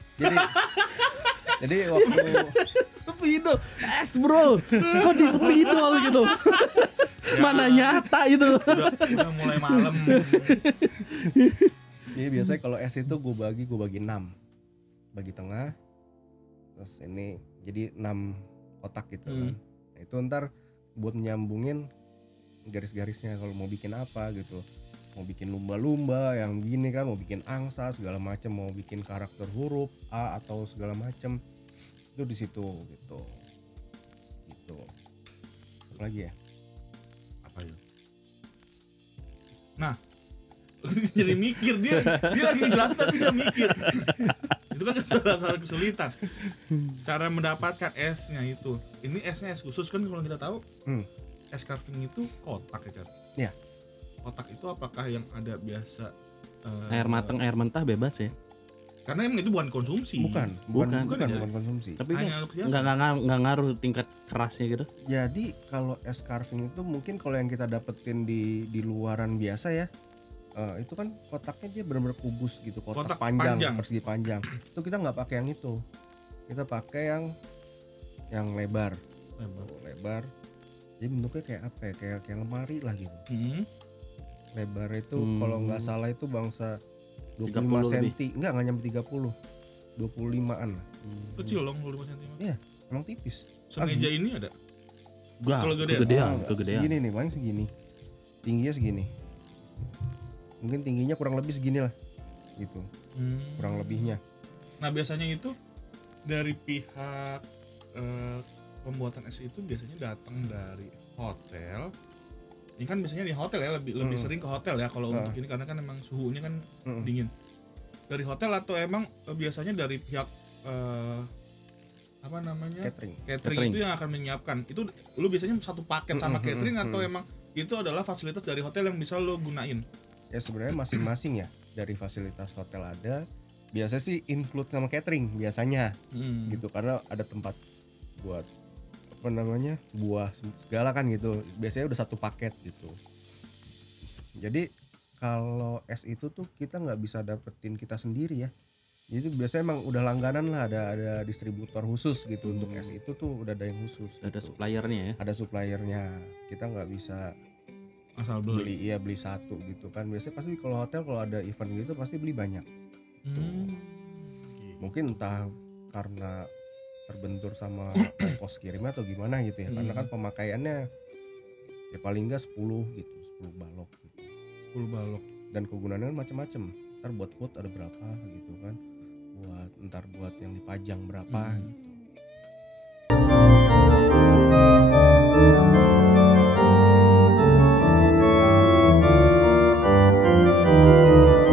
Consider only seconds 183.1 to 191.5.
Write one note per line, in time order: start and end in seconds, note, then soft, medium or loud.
183.10 183.25 C2 medium
183.10 183.25 C3 medium
183.28 183.54 A#1 medium
183.28 183.54 A#2 medium
183.28 183.54 C4 medium
183.28 183.46 D5 medium
183.49 183.66 C5 loud
183.69 183.95 D2 medium
183.69 183.95 D3 medium
183.69 183.95 A#3 medium
183.69 183.87 A#4 medium
183.90 184.07 A4 medium
184.10 184.35 D#2 medium
184.10 184.35 D#3 medium
184.10 184.80 C4 medium
184.10 184.35 G4 medium
184.51 184.76 C2 medium
184.51 184.76 C3 medium
184.51 184.76 D#5 medium
184.91 185.17 D2 medium
184.91 185.17 D3 medium
184.91 185.62 D4 medium
184.91 185.17 D5 loud
185.32 185.50 D#2 medium
185.32 185.50 D#3 medium
185.32 185.58 A4 medium
185.53 186.41 F#2 medium
185.53 186.41 F#3 medium
185.74 186.44 A3 medium
185.74 185.99 C5 medium
186.15 186.32 D5 medium
186.35 186.53 C5 medium
186.56 187.27 G2 medium
186.56 187.27 G3 medium
186.56 187.27 A#3 medium
186.56 187.27 A#4 medium
187.38 187.64 C#2 medium
187.38 187.64 C#3 medium
187.38 187.56 A3 medium
187.38 188.09 A4 medium
187.59 187.77 C#4 medium
187.80 188.05 E2 medium
187.80 188.05 E3 medium
187.80 187.97 D4 medium
188.01 188.88 E4 medium
188.21 188.38 A3 medium
188.21 188.91 C#5 medium
188.41 188.59 G2 medium
188.41 188.59 G3 medium
188.61 188.79 F2 medium
188.61 188.79 F3 medium
188.81 188.99 E2 medium
188.81 188.99 E3 medium
189.02 189.27 D2 medium
189.02 189.27 D3 medium
189.02 189.72 F4 medium
189.02 189.72 D5 medium
189.43 189.68 A#3 medium
189.83 190.09 G2 medium
189.83 190.09 G3 medium
189.83 190.09 D4 medium
189.83 190.09 B4 medium
190.24 190.50 F2 medium
190.24 190.50 F3 medium
190.24 190.50 F4 medium
190.24 190.42 C5 medium
190.45 190.63 D5 medium
190.64 190.90 D#2 medium
190.64 190.90 D#3 medium
190.64 190.83 G4 medium
190.64 191.35 B4 medium
190.86 191.03 F4 medium
191.06 191.31 D2 medium
191.06 191.31 D3 medium
191.06 191.23 D#4 medium
191.26 191.44 D4 medium
191.46 191.52 D#2 medium
191.46 191.52 D#3 medium
191.46 191.52 C4 medium
191.46 191.52 C5 medium